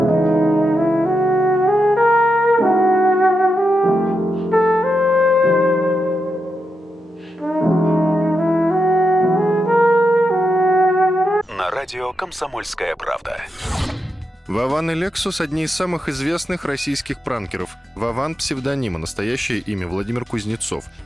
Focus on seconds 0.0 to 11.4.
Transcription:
0, 0, Header, 1, 3, 480
1, 0, Start_track
1, 0, Tempo, 950872
1, 21, Time_signature, 4, 2, 24, 8
1, 5762, End_track
2, 0, Start_track
2, 0, Title_t, "Flugelhorn"
2, 0, Program_c, 0, 56
2, 0, Note_on_c, 0, 64, 62
2, 44, Note_on_c, 0, 63, 77
2, 51, Note_off_c, 0, 64, 0
2, 384, Note_on_c, 0, 64, 74
2, 392, Note_off_c, 0, 63, 0
2, 533, Note_on_c, 0, 66, 76
2, 540, Note_off_c, 0, 64, 0
2, 848, Note_on_c, 0, 68, 73
2, 855, Note_off_c, 0, 66, 0
2, 989, Note_off_c, 0, 68, 0
2, 992, Note_on_c, 0, 70, 82
2, 1323, Note_on_c, 0, 66, 82
2, 1331, Note_off_c, 0, 70, 0
2, 1802, Note_on_c, 0, 67, 86
2, 1810, Note_off_c, 0, 66, 0
2, 2091, Note_off_c, 0, 67, 0
2, 2284, Note_on_c, 0, 69, 91
2, 2441, Note_on_c, 0, 72, 89
2, 2449, Note_off_c, 0, 69, 0
2, 3394, Note_off_c, 0, 72, 0
2, 3740, Note_on_c, 0, 63, 57
2, 3869, Note_off_c, 0, 63, 0
2, 3895, Note_on_c, 0, 63, 70
2, 4230, Note_on_c, 0, 64, 70
2, 4237, Note_off_c, 0, 63, 0
2, 4394, Note_on_c, 0, 66, 70
2, 4402, Note_off_c, 0, 64, 0
2, 4727, Note_on_c, 0, 68, 65
2, 4735, Note_off_c, 0, 66, 0
2, 4852, Note_off_c, 0, 68, 0
2, 4882, Note_on_c, 0, 70, 82
2, 5200, Note_on_c, 0, 66, 83
2, 5208, Note_off_c, 0, 70, 0
2, 5657, Note_off_c, 0, 66, 0
2, 5679, Note_on_c, 0, 68, 83
2, 5762, Note_off_c, 0, 68, 0
2, 5762, End_track
3, 0, Start_track
3, 0, Title_t, "Grand piano"
3, 0, Program_c, 1, 0
3, 0, Control_c, 1, 64, 127
3, 0, Note_on_c, 1, 37, 51
3, 2, Note_on_c, 1, 49, 49
3, 13, Note_on_c, 1, 52, 46
3, 27, Control_c, 1, 64, 0
3, 28, Note_on_c, 1, 59, 46
3, 42, Note_on_c, 1, 75, 54
3, 109, Control_c, 1, 64, 127
3, 1304, Note_on_c, 1, 63, 38
3, 1311, Note_on_c, 1, 56, 34
3, 1312, Note_on_c, 1, 61, 31
3, 1318, Note_on_c, 1, 64, 43
3, 1926, Note_off_c, 1, 37, 0
3, 1934, Note_off_c, 1, 49, 0
3, 1934, Note_on_c, 1, 41, 42
3, 1938, Note_on_c, 1, 51, 46
3, 1940, Note_off_c, 1, 52, 0
3, 1940, Note_off_c, 1, 63, 0
3, 1942, Note_on_c, 1, 55, 44
3, 1944, Note_off_c, 1, 56, 0
3, 1944, Note_off_c, 1, 61, 0
3, 1947, Note_off_c, 1, 64, 0
3, 1948, Note_off_c, 1, 59, 0
3, 1951, Control_c, 1, 64, 0
3, 1951, Note_on_c, 1, 57, 46
3, 1954, Note_off_c, 1, 75, 0
3, 1958, Note_on_c, 1, 65, 47
3, 2034, Control_c, 1, 64, 127
3, 2735, Note_off_c, 1, 51, 0
3, 2743, Note_off_c, 1, 55, 0
3, 2743, Note_on_c, 1, 51, 35
3, 2748, Note_on_c, 1, 53, 32
3, 2750, Note_on_c, 1, 55, 31
3, 2758, Note_on_c, 1, 63, 43
3, 3839, Note_on_c, 1, 40, 50
3, 3853, Note_on_c, 1, 52, 47
3, 3860, Note_off_c, 1, 51, 0
3, 3861, Note_off_c, 1, 41, 0
3, 3863, Note_off_c, 1, 53, 0
3, 3864, Note_off_c, 1, 55, 0
3, 3864, Note_on_c, 1, 56, 47
3, 3868, Note_off_c, 1, 63, 0
3, 3869, Note_off_c, 1, 57, 0
3, 3873, Note_off_c, 1, 65, 0
3, 3873, Control_c, 1, 64, 0
3, 3875, Note_on_c, 1, 61, 48
3, 3892, Note_on_c, 1, 66, 54
3, 3946, Control_c, 1, 64, 127
3, 4638, Note_off_c, 1, 52, 0
3, 4646, Note_on_c, 1, 52, 35
3, 4655, Note_on_c, 1, 54, 29
3, 4659, Note_on_c, 1, 59, 31
3, 4661, Note_on_c, 1, 64, 40
3, 5762, Note_off_c, 1, 40, 0
3, 5762, Note_off_c, 1, 52, 0
3, 5762, Note_off_c, 1, 54, 0
3, 5762, Note_off_c, 1, 56, 0
3, 5762, Note_off_c, 1, 59, 0
3, 5762, Note_off_c, 1, 61, 0
3, 5762, Note_off_c, 1, 64, 0
3, 5762, Note_off_c, 1, 66, 0
3, 5762, End_track
0, 0, End_of_file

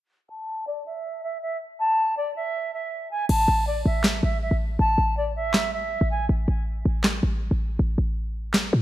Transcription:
0, 0, Header, 1, 4, 480
1, 0, Start_track
1, 0, Tempo, 375000
1, 375, Time_signature, 4, 2, 24, 8
1, 11286, End_track
2, 0, Start_track
2, 0, Title_t, "Flute"
2, 0, Program_c, 0, 73
2, 373, Note_on_c, 0, 81, 103
2, 825, Note_off_c, 0, 81, 0
2, 855, Note_on_c, 0, 74, 82
2, 1040, Note_off_c, 0, 74, 0
2, 1094, Note_on_c, 0, 76, 83
2, 1545, Note_off_c, 0, 76, 0
2, 1574, Note_on_c, 0, 76, 84
2, 1759, Note_off_c, 0, 76, 0
2, 1814, Note_on_c, 0, 76, 84
2, 2000, Note_off_c, 0, 76, 0
2, 2294, Note_on_c, 0, 81, 109
2, 2745, Note_off_c, 0, 81, 0
2, 2774, Note_on_c, 0, 74, 92
2, 2959, Note_off_c, 0, 74, 0
2, 3018, Note_on_c, 0, 76, 85
2, 3468, Note_off_c, 0, 76, 0
2, 3495, Note_on_c, 0, 76, 78
2, 3946, Note_off_c, 0, 76, 0
2, 3974, Note_on_c, 0, 80, 82
2, 4160, Note_off_c, 0, 80, 0
2, 4214, Note_on_c, 0, 81, 106
2, 4665, Note_off_c, 0, 81, 0
2, 4694, Note_on_c, 0, 74, 86
2, 4880, Note_off_c, 0, 74, 0
2, 4934, Note_on_c, 0, 76, 84
2, 5385, Note_off_c, 0, 76, 0
2, 5415, Note_on_c, 0, 76, 79
2, 5600, Note_off_c, 0, 76, 0
2, 5653, Note_on_c, 0, 76, 78
2, 5839, Note_off_c, 0, 76, 0
2, 6136, Note_on_c, 0, 81, 106
2, 6587, Note_off_c, 0, 81, 0
2, 6615, Note_on_c, 0, 74, 98
2, 6800, Note_off_c, 0, 74, 0
2, 6854, Note_on_c, 0, 76, 89
2, 7305, Note_off_c, 0, 76, 0
2, 7334, Note_on_c, 0, 76, 83
2, 7785, Note_off_c, 0, 76, 0
2, 7815, Note_on_c, 0, 80, 76
2, 8000, Note_off_c, 0, 80, 0
2, 11286, End_track
3, 0, Start_track
3, 0, Title_t, "808-style bass"
3, 0, Program_c, 1, 38
3, 4215, Note_on_c, 1, 33, 111
3, 4445, Note_off_c, 1, 33, 0
3, 4455, Note_on_c, 1, 33, 102
3, 4916, Note_off_c, 1, 33, 0
3, 4935, Note_on_c, 1, 33, 105
3, 5396, Note_off_c, 1, 33, 0
3, 5415, Note_on_c, 1, 33, 107
3, 5760, Note_off_c, 1, 33, 0
3, 5775, Note_on_c, 1, 33, 101
3, 6120, Note_off_c, 1, 33, 0
3, 6134, Note_on_c, 1, 33, 115
3, 6365, Note_off_c, 1, 33, 0
3, 6374, Note_on_c, 1, 33, 102
3, 7643, Note_off_c, 1, 33, 0
3, 7695, Note_on_c, 1, 33, 97
3, 8040, Note_off_c, 1, 33, 0
3, 8054, Note_on_c, 1, 33, 112
3, 8285, Note_off_c, 1, 33, 0
3, 8294, Note_on_c, 1, 33, 103
3, 8755, Note_off_c, 1, 33, 0
3, 8774, Note_on_c, 1, 33, 102
3, 9235, Note_off_c, 1, 33, 0
3, 9255, Note_on_c, 1, 33, 104
3, 9600, Note_off_c, 1, 33, 0
3, 9614, Note_on_c, 1, 33, 100
3, 9960, Note_off_c, 1, 33, 0
3, 9975, Note_on_c, 1, 33, 113
3, 10205, Note_off_c, 1, 33, 0
3, 10215, Note_on_c, 1, 33, 104
3, 11137, Note_off_c, 1, 33, 0
3, 11174, Note_on_c, 1, 45, 104
3, 11286, Note_off_c, 1, 45, 0
3, 11286, End_track
4, 0, Start_track
4, 0, Title_t, "Drums"
4, 4215, Note_on_c, 9, 49, 93
4, 4343, Note_off_c, 9, 49, 0
4, 5167, Note_on_c, 9, 39, 91
4, 5174, Note_on_c, 9, 38, 115
4, 5295, Note_off_c, 9, 39, 0
4, 5302, Note_off_c, 9, 38, 0
4, 7088, Note_on_c, 9, 39, 90
4, 7094, Note_on_c, 9, 38, 111
4, 7216, Note_off_c, 9, 39, 0
4, 7222, Note_off_c, 9, 38, 0
4, 9008, Note_on_c, 9, 39, 92
4, 9014, Note_on_c, 9, 38, 114
4, 9136, Note_off_c, 9, 39, 0
4, 9142, Note_off_c, 9, 38, 0
4, 10928, Note_on_c, 9, 39, 91
4, 10934, Note_on_c, 9, 38, 114
4, 11056, Note_off_c, 9, 39, 0
4, 11062, Note_off_c, 9, 38, 0
4, 11286, End_track
0, 0, End_of_file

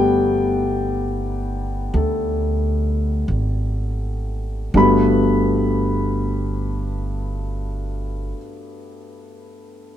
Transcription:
0, 0, Header, 1, 3, 480
1, 0, Start_track
1, 0, Key_signature, 1, "major"
1, 0, Tempo, 1132075
1, 318, Tempo, 1204819
1, 798, Tempo, 1324503
1, 1278, Tempo, 1463415
1, 1758, Time_signature, 4, 2, 24, 8
1, 1758, Tempo, 1518987
1, 3409, End_track
2, 0, Start_track
2, 0, Title_t, "Grand piano"
2, 0, Program_c, 0, 0
2, 0, Control_c, 0, 64, 127
2, 0, Note_on_c, 0, 55, 49
2, 0, Note_on_c, 0, 57, 43
2, 0, Note_on_c, 0, 59, 42
2, 0, Note_on_c, 0, 67, 50
2, 0, Note_on_c, 0, 74, 73
2, 0, Note_on_c, 0, 76, 73
2, 0, Note_on_c, 0, 79, 84
2, 786, Note_off_c, 0, 57, 0
2, 792, Note_on_c, 0, 57, 37
2, 804, Note_on_c, 0, 69, 41
2, 1268, Note_off_c, 0, 79, 0
2, 1756, Note_off_c, 0, 55, 0
2, 1756, Note_off_c, 0, 57, 0
2, 1759, Note_off_c, 0, 59, 0
2, 1760, Note_on_c, 0, 43, 52
2, 1761, Note_off_c, 0, 69, 0
2, 1762, Note_on_c, 0, 55, 44
2, 1762, Note_on_c, 0, 57, 47
2, 1763, Note_off_c, 0, 67, 0
2, 1763, Note_off_c, 0, 74, 0
2, 1763, Control_c, 0, 64, 0
2, 1764, Note_on_c, 0, 59, 49
2, 1765, Note_off_c, 0, 76, 0
2, 1768, Note_on_c, 0, 66, 56
2, 1768, Note_on_c, 0, 83, 73
2, 1822, Control_c, 0, 64, 127
2, 2899, Note_off_c, 0, 83, 0
2, 2903, Note_off_c, 0, 43, 0
2, 2906, Note_off_c, 0, 55, 0
2, 2906, Note_off_c, 0, 57, 0
2, 2908, Note_off_c, 0, 59, 0
2, 2912, Note_off_c, 0, 66, 0
2, 3409, End_track
3, 0, Start_track
3, 0, Title_t, "Upright bass"
3, 0, Program_c, 1, 32
3, 0, Note_on_c, 1, 31, 73
3, 779, Note_off_c, 1, 31, 0
3, 791, Note_on_c, 1, 38, 70
3, 1260, Note_off_c, 1, 38, 0
3, 1278, Note_on_c, 1, 32, 60
3, 1746, Note_off_c, 1, 32, 0
3, 1757, Note_on_c, 1, 31, 75
3, 2888, Note_off_c, 1, 31, 0
3, 3409, End_track
0, 0, End_of_file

